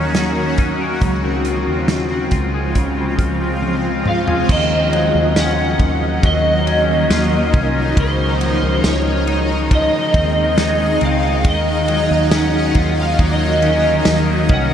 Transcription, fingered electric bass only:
Already playing: D#2
1.02 C#2
1.67 D#2
2.32 C#2
3.18 C#2
4.49 D#2
5.15 D#2
5.80 D#2
6.23 D#2
7.10 D#2
7.54 C2
7.97 C#2
8.62 C#2
8.84 C#2
10.14 D#2
11.02 C#2
11.45 D#2
12.10 D#2
12.75 D#2
13.19 D#2
14.06 D#2
14.50 C2

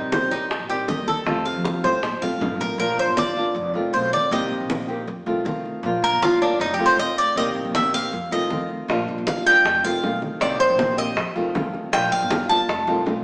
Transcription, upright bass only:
0.02 C3
0.31 C2
0.59 A1
0.97 D#2
1.26 F2
1.55 F3
1.83 F2
2.12 D2
2.21 F1
2.40 G1
2.60 A1
2.78 A#1
2.97 A#1
3.06 G1
3.54 F1
3.74 C2
3.93 B1
4.31 C2
4.51 C2
4.60 A#1
5.07 F2
5.26 C2
5.45 C2
5.83 A#1
6.02 A#1
6.12 G1
6.60 F1
6.79 C2
6.98 F1
7.36 C2
7.55 C2
7.65 A#1
8.13 F2
8.31 C2
8.50 F2
8.88 A#1
9.08 A#1
9.18 G1
9.65 F1
9.84 C2
10.04 B1
10.41 C2
10.60 C2
10.70 A#1
11.17 F2
11.36 C2
11.55 F2
11.93 A#1
12.12 A#1
12.22 G1
12.69 F1
12.87 C2
13.06 B1

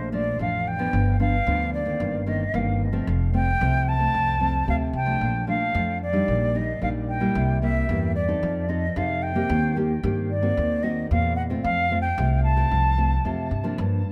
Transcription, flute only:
0.13 D5
0.41 F5
0.67 G5
1.20 F5
1.73 D5
2.26 D#5
2.55 F5
3.35 G5
3.88 A5
4.69 F5
4.95 G5
5.49 F5
6.02 D5
6.56 D#5
6.83 F5
7.09 G5
7.62 E5
8.15 D5
8.69 D#5
8.97 F5
9.22 G5
10.30 D5
10.83 D#5
11.11 F5
11.36 F#5
11.63 F5
12.01 G5
12.43 A5

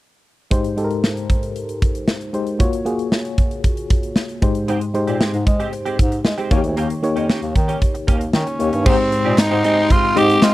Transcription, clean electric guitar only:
4.68 G#3 C4 G4
4.81 muted clean electric guitar stroke
4.95 muted clean electric guitar stroke
5.07 G#3 C4 G4
5.20 G#3 C4 G4
5.33 muted clean electric guitar stroke
5.46 muted clean electric guitar stroke
5.60 G#3 C4 G4
5.73 muted clean electric guitar stroke
5.86 G#3 C4 G4
6.12 muted clean electric guitar stroke
6.25 muted clean electric guitar stroke
6.38 G#3 C4 G4
6.51 A#3 C#4 G4
6.64 muted clean electric guitar stroke
6.77 A#3 C#4 G4
6.90 muted clean electric guitar stroke
7.03 muted clean electric guitar stroke
7.16 A#3 C#4 G4
7.29 A#3 C#4 G4
7.42 muted clean electric guitar stroke
7.55 muted clean electric guitar stroke
7.68 A#3 C#4 G4
7.81 muted clean electric guitar stroke
7.94 muted clean electric guitar stroke
8.07 A#3 C#4 G4
8.21 muted clean electric guitar stroke
8.34 muted clean electric guitar stroke
8.47 muted clean electric guitar stroke
8.73 muted clean electric guitar stroke
8.86 C4 D#4 G4
8.99 muted clean electric guitar stroke
9.12 muted clean electric guitar stroke
9.25 C4 D#4 G4
9.38 muted clean electric guitar stroke
9.51 C4 D#4 G4
9.64 C4 D#4 G4
9.77 muted clean electric guitar stroke
9.90 muted clean electric guitar stroke
10.03 muted clean electric guitar stroke
10.16 C4 D#4 G4
10.29 muted clean electric guitar stroke
10.42 C4 D#4 G4

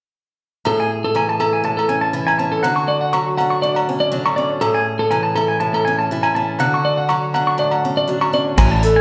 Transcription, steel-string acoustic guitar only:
0.65 A2 G#4
1.15 E3
1.40 E4
1.64 A2
1.89 C#4
2.13 E3 E4
2.39 C#4
2.64 D3 F#4
3.13 F#3
3.40 D4
3.63 A2
3.89 C#4
4.12 F#3 D4
4.38 C#4
4.61 A2 G#4
5.12 E3
5.37 E4
5.60 A2
5.87 C#4
6.11 E3 E4
6.36 C#4
6.60 D3 F#4
7.10 F#3
7.36 D4
7.58 A2
7.85 C#4
8.08 F#3 D4
8.33 C#4
8.58 A2 E4

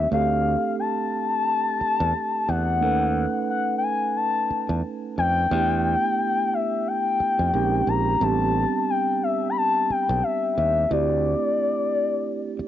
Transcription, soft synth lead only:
0.13 F5
0.79 A5
2.48 F#5
3.50 F#5
3.78 G5
3.83 G#5
4.16 A5
5.18 G5
6.54 E5
6.87 G5
7.89 A#5
8.23 A5
8.90 G5
9.23 E5
9.49 B5
9.57 A5
9.91 G5
10.24 E5
10.58 E5
10.91 D5

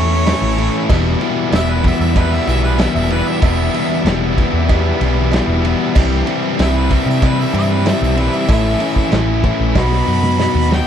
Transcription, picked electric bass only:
Already playing: E2
0.42 A1
0.89 E1
1.52 E1
2.00 E2
2.47 B1
2.95 E1
3.43 E1
4.05 E1
4.53 E2
5.00 B1
5.48 E1
5.96 C2
6.59 C2
7.06 C3
7.54 G2
8.02 B1
8.48 A1
9.12 A1
9.59 A#1
9.75 B1
10.08 F#2
10.55 D#2

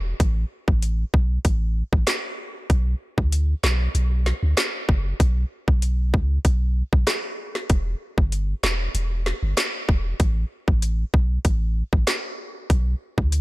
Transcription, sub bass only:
Already playing: E1
0.20 A1
0.68 A1
1.14 B1
1.45 A1
1.93 A1
2.70 B1
3.18 D2
3.64 B1
3.95 B1
4.43 D2
4.89 F#1
5.20 B1
5.68 B1
6.14 C#2
6.45 B1
6.93 B1
7.70 E1
8.18 G1
8.63 E1
8.95 E1
9.43 G1
9.89 E1
10.20 A1
10.68 A1
11.14 B1
11.45 A1
11.93 A1
12.70 B1
13.18 D2

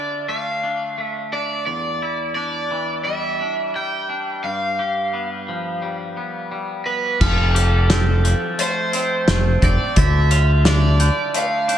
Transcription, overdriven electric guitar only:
Already playing: D5
0.29 F5
1.00 E5
1.33 D5
1.66 D5
2.35 D5
3.04 E5
3.76 G5
4.44 F5
6.86 B4
7.21 A4
8.61 C5
9.64 D5
9.99 E5
10.68 D5
11.37 F5

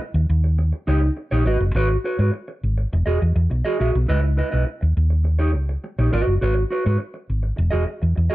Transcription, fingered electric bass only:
0.14 D#2
0.30 D#2
0.88 C#2
1.32 A#1
1.46 G#1
1.60 F#1
1.75 G#1
2.19 G#2
2.63 G#1
2.93 E1
3.06 E1
3.22 E2
3.36 E2
3.51 B1
3.80 A#1
3.95 B1
4.09 C#2
4.53 B1
4.82 D#2
4.97 D#2
5.55 C#2
5.99 A#1
6.13 G#1
6.27 F#1
6.42 G#1
6.86 G#2
7.30 G#1
7.58 E1
7.73 E1
8.03 E2
8.17 E2

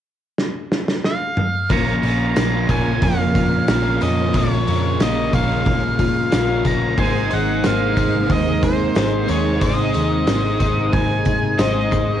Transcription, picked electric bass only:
1.70 A#1
2.03 A#1
2.37 A#1
2.69 A#1
3.02 F2
3.69 A#1
4.02 F2
4.34 A#1
4.68 F2
5.01 A#1
5.33 A#1
5.67 A#1
5.99 A#2
6.34 A#1
6.65 A#1
6.98 G#1
7.33 G#1
7.67 G#1
7.97 G#1
8.30 D#2
8.96 G#1
9.29 D#2
9.62 G#1
9.95 D#2
10.28 G#1
10.61 G#1
10.93 G#1
11.27 G#2
11.59 G#1
11.93 G#1

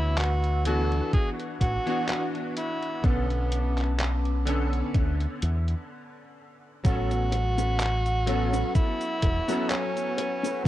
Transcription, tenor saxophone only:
Already playing: E4
0.19 F#4
0.66 A4
1.14 G#4
1.61 F#4
2.57 E4
3.05 B3
6.86 F#4
8.75 E4
9.69 C#4
10.64 B3

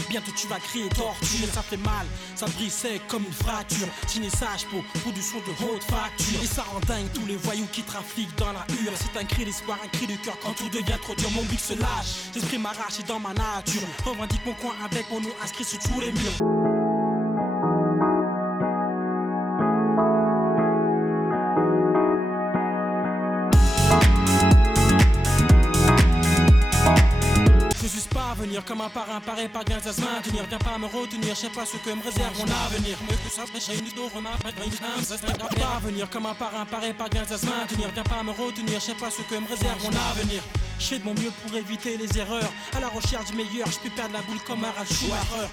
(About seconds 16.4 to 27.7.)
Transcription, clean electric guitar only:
Already playing: E3 A3 C#4 G#4
16.64 E3 A3 C#4 G#4
17.37 F#3 B3 D#4 G#4
18.60 F#3 B3 D#4 G#4
19.59 E3 A3 C#4 G#4
20.57 E3 A3 C#4 G#4
21.31 F#3 B3 D#4 G#4
22.54 F#3 B3 D#4 G#4
23.03 F#3 B3 D#4 G#4
23.52 E3 A3 C#4 G#4
23.90 A3 C#4 G#4
24.02 A3
24.26 E3 A3 C#4 G#4
24.40 A3 C#4 G#4
24.64 A3 C#4 G#4
24.75 E3 A3 C#4 G#4
24.89 E3 A3 C#4 G#4
25.25 F#3 B3 D#4 G#4
25.38 B3 D#4 G#4
25.49 F#3 B3 D#4 G#4
25.87 B3 D#4 G#4
25.99 F#3
26.23 F#3 B3 D#4 G#4
26.61 B3 D#4 G#4
26.72 F#3 B3 D#4 G#4
26.86 F#3 B3 D#4 G#4
27.21 F#3 B3 D#4 G#4
27.35 B3 D#4 G#4
27.46 E3 A3 C#4 G#4

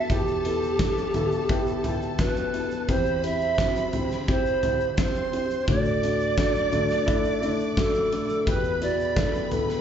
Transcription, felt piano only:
Already playing: B3 E4 F#4 G4 A4
0.10 E2 B2 B3 E4 G4
0.45 B3 E4 A4
0.80 B3 E4 A4
1.14 B3 E4 A4
1.49 B3 E4 G4
1.84 B3 E4 G4
2.18 B3 E4 F#4
2.53 B3 E4 G4
2.88 E2 E3 C4 E4 G4
3.23 C4 E4 G4
3.58 C4 E4 F#4
3.93 C4 E4 G4
4.28 C4 E4 G4
4.63 C4 E4 G4
4.97 C4 E4 G4
5.32 C4 E4 G4
5.68 D2 A2 A3 D4 F#4
6.03 A3 D4 F#4
6.37 A3 D4 F#4
6.72 A3 D4 F#4
7.06 A3 D4 E4
7.41 A3 D4 E4
7.77 A3 D4 F#4
8.12 A3 D4 A4
8.46 E2 B2 B3 E4 G4
8.81 B3 E4 F#4
9.16 B3 E4 A4
9.51 B3 E4 A4

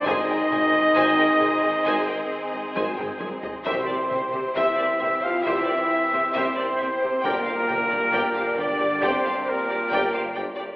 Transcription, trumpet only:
0.07 D#5
3.67 C5
4.57 E5
5.02 E5
5.24 F5
5.46 E5
6.37 C5
7.25 A#4
8.59 D5
9.03 C5
9.49 A#4

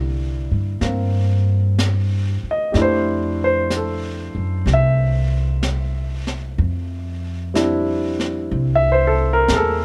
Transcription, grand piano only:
Already playing: D3 G3 A#3 E4
0.82 A#3 C4
2.51 D#5
2.72 A3 D4 G4
2.77 E4
2.82 C5
3.44 C5
3.77 A4
4.73 E5
7.54 G3 C4 D4 E4
8.75 E5
8.92 C5
9.07 A4
9.33 A#4
9.52 G#4 A#4
9.56 A4

